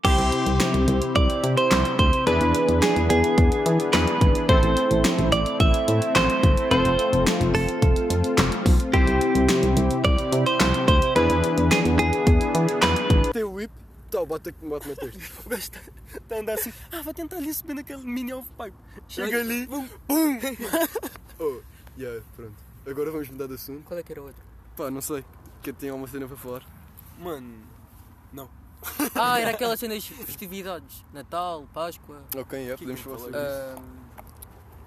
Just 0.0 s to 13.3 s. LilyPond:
<<
  \new Staff \with { instrumentName = "Clean electric guitar" } { \time 4/4 \key c \major \tempo 4 = 108 g'2 d''8. c''8. c''8 | b'4 gis'8 gis'4. b'4 | c''4. d''8 e''4 c''4 | c''4 r8 a'2 r8 |
g'2 d''8. c''8. c''8 | b'4 gis'8 gis'4. b'4 | }
  \new Staff \with { instrumentName = "Synth keys" } { \time 4/4 \key c \major <c' e' g' c''>1 | <d' e' gis' b'>2. <d' e' gis' b'>4 | <c' e' a' c''>1 | <c' f' a' c''>1 |
<c' e' g' c''>1 | <d' e' gis' b'>1 | }
  \new Staff \with { instrumentName = "Analog synth pad" } { \time 4/4 \key c \major << { <c g'>1 | <e gis'>1 | e'1 | f'1 |
<c g'>1 | <e gis'>1 | } \\ { <c' e'>1 | <b d'>1 | <a c'>1~ | <a c'>1 |
e'1 | <b d'>1 | } >> }
  \new Staff \with { instrumentName = "FM bass" } { \clef bass \time 4/4 \key c \major c,16 c,16 r16 c,16 r16 c,16 c,16 r16 c,16 r16 c16 r16 c,16 r16 d,16 r16 | e,16 e,16 r16 e,16 r16 e,16 e,16 r16 e,16 r16 e16 r16 e,16 r16 gis,,16 r16 | a,,16 a,,16 r16 a,,16 r16 a,,16 a,,16 r16 a,,16 r16 a,16 r16 a,,16 r16 g,,16 r16 | f,,16 f,,16 r16 f,,16 r16 f,,16 f,,16 r16 f,,16 r16 f,16 r16 f,,16 r16 b,,16 r16 |
c,16 c,16 r16 c,16 r16 c,16 c,16 r16 c,16 r16 c16 r16 c,16 r16 d,16 r16 | e,16 e,16 r16 e,16 r16 e,16 e,16 r16 e,16 r16 e16 r16 e,16 r16 gis,,16 r16 | }
  \new DrumStaff \with { instrumentName = "Drums" } \drummode { \time 4/4 <cymc hh bd>16 hh16 hh16 hh16 <hh sn>16 hh16 hh16 hh16 <hh bd>16 hh16 hh16 hh16 <hc hh sn>16 hh16 <hh bd>16 hh16 | hh16 hh16 hh16 hh16 <hh sn>16 hh16 hh16 hh16 <hh bd>16 hh16 hh16 hh16 <hc hh sn>16 hh16 <hh bd>16 hh16 | <hh bd>16 hh16 hh16 hh16 <hh sn>16 hh16 hh16 hh16 <hh bd>16 hh16 hh16 hh16 <hc hh sn>16 hh16 <hh bd>16 hh16 | hh16 hh16 hh16 hh16 <hh sn>16 hh16 hho16 hh16 <hh bd>16 hh16 hh16 hh16 <hc hh sn>16 hh16 <hho bd>16 hh16 |
<hh bd>16 hh16 hh16 hh16 <hh sn>16 hh16 hh16 hh16 <hh bd>16 hh16 hh16 hh16 <hc hh sn>16 hh16 <hh bd>16 hh16 | hh16 hh16 hh16 hh16 <hh sn>16 hh16 hh16 hh16 <hh bd>16 hh16 hh16 hh16 <hc hh sn>16 hh16 <hh bd>16 hh16 | }
>>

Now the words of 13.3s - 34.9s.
ter o whip. Tá, bate, bate na testa. O gajo está tá a andar assim, ah, vai tentar ali subir naquele mini off-pipe. Chega ali, bum. pum! Oh, yeah, pronto. Agora vamos mudar de assunto. Qual é que era o outro? Pá, não sei. Que tem alguma cena para falar? Mano, não. Ah, era aquelas cenas de festividades. Natal, Páscoa. Ok, yeah, podemos falar sobre isso.